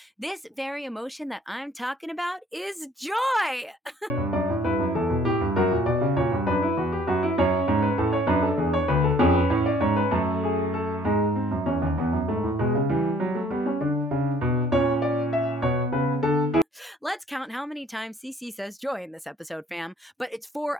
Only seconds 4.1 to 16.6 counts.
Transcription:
grand piano
Already playing: D4 C#5
4.17 G2
4.33 F#2 D5
4.50 A2
4.64 G2 E4 B4
4.79 F#2
4.95 E2 A4
5.10 B2
5.25 A2 G4
5.41 G2
5.56 F#2 F#4 A#4
5.71 A#2
5.86 B2 D5
6.01 C#3
6.17 A#2 C#5
6.32 G2
6.47 F#2 D4 B4
6.62 E4
6.77 E2 F#4
6.92 G4
7.07 F#2 F#4
7.23 E4
7.38 F#2 C#4 C#5
7.68 G#2
7.82 B4
7.98 A2 A4
8.13 C#5
8.27 F#2 D4 B4
8.42 A4
8.58 E2 G#4
8.73 C#5
8.88 D2 B4
9.04 A4
9.19 F2 C#4 G#4
9.35 B4
9.50 A2 C#5
9.66 D5
9.81 G#2 C#5
9.96 B4
10.11 F#2 A3 A4
10.44 G#4
10.74 A4
11.05 G#2 G#3
11.36 C4
11.51 F#2
11.66 E2 C#4
11.82 D#2
11.98 E2 B3
12.12 F#2
12.28 G#2 A3
12.43 A2
12.59 B2 G#3
12.75 C#3
12.89 E3 G3
13.20 F#3
13.35 A3
13.51 G3 B3
13.66 C#4
13.81 D3 D4
14.11 C#3
14.41 B2
14.72 A#2 C#4 C#5
15.02 D5
15.33 E5
15.62 B2 B3 C#5
15.92 C#3 B4
16.23 D3 A4
16.54 E3 E4 G#4

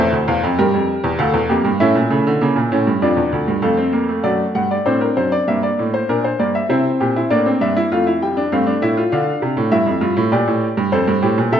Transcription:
grand piano
Already playing: E2 A3 C5 E5
0.12 D2
0.28 E2 F5
0.43 F2
0.59 G2 G3 A#4 G5
0.74 F2
1.04 E2
1.19 D2 A3 A4 F5
1.34 E2
1.49 F2 A#3 G4
1.65 G2
1.80 A2 C#4 E4 E5
1.95 A#2
2.10 C#3 A3
2.27 D3
2.41 C#3 A#3
2.56 A#2
2.72 A2 C#4
2.87 G2
3.02 F2 D4 F4 D5
3.17 E2
3.32 D2
3.48 G2
3.62 F2 A3 A4 F5
3.77 C4
3.93 A#3
4.09 A3
4.23 F#2 A3 F#4 D5
4.55 G2 F#5
4.71 D5
4.86 A2 C4 D4 C5
5.01 A#4
5.17 F#2 C5
5.32 D5
5.48 G2 A#3 E5
5.63 D5
5.79 A2
5.94 C5
6.09 A#2 D4 A#4
6.24 C5
6.39 G2 A#3 D5
6.55 E5
6.69 C3 C4 E4 C5
7.00 A#2 G4
7.16 E4
7.30 A2 A#3 D4 D5
7.46 C4
7.61 G2 D4 E5
7.77 E4
7.92 F2 A3 F4 F5
8.07 E4
8.22 G3 G5
8.37 D4
8.52 G2 A3 C4 F5
8.67 D4
8.82 A2 E4 E5
8.97 F4
9.12 D3 D4 F5
9.42 C3
9.57 A2
9.72 G2 E4 E5
9.86 F2
10.01 G2 F4
10.17 A2
10.32 A#2 G4 D5
10.48 A2
10.77 G2
10.92 F2 A4 C5
11.08 G2
11.22 A2 G4
11.38 A#2
11.52 C3 A4 E5

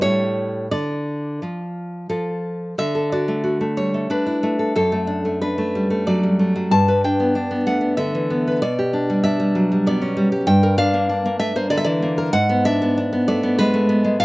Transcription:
nylon-string guitar
0.01 A2 G3 E4 C#5
0.71 D3 D5
1.42 F3 F4
2.09 F3 F4 A4
2.78 D3 E5
2.95 A4
3.12 F#4 D5
3.28 A3
3.44 F#4
3.61 A3
3.77 G3 C#5
3.94 A3
4.10 D4 B4
4.26 E4
4.43 A3
4.59 A4
4.76 F#2 A4
4.92 A3
5.07 D4
5.25 A3
5.42 D4 B4
5.58 A3
5.75 G3
5.90 A3
6.07 F#3 D5
6.23 G3
6.39 A3
6.56 F#3
6.71 G2 A5
6.88 B4
7.04 D4 G5
7.20 B3
7.35 D4
7.51 B3
7.67 A3 F#5
7.81 B3
7.97 D3 E5
8.15 E3
8.30 B3
8.48 B4
8.62 B2 D5
8.79 G4
8.93 D4
9.10 G3
9.24 D4 E5
9.40 G3
9.55 F#3
9.72 G3
9.86 B3 D5
10.02 C#4
10.17 G3
10.32 G4
10.47 G2 G5
10.63 A#4
10.78 D4 F5
10.94 A#3
11.09 D4
11.26 A#3
11.39 A3 E5
11.56 A#3 C5
11.70 D3 D5
11.77 E5
11.84 E3 D5
12.02 A#3
12.18 A#4
12.33 G#2 F#5
12.49 B3
12.65 D4 E5
12.82 B3
12.97 D4
13.13 B3
13.28 A3 D5
13.43 B3
13.59 G#3 B4
13.74 A3
13.89 B3
14.04 G#3
14.20 A2 F5

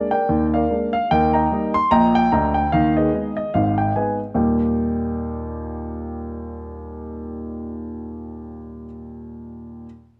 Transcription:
grand piano
0.11 A#4 D5 G5
0.29 D#2 D#3
0.54 A#4 D5 F5
0.70 G#3 A#3 D4
0.93 F5
1.11 D#2 D#3 A#4 D#5 G5
1.33 D#5 G5 A#5
1.52 G3 A#3 D#4
1.74 C6
1.91 A#1 A#2 D#5 G5 A#5
2.15 G5
2.32 D2 D3 D#5 G5 A#5
2.54 G5
2.72 D#2 D#3 F5
2.97 G#4 B4 D#5
3.13 G#3 B3 D#4
3.37 D#5
3.54 G#1 G#2 F5
3.78 G5
3.96 G#3 B3 D#4 B4 D#5 G#5
4.34 D#2 A#2 G3 A#3 D#4 G4 G5

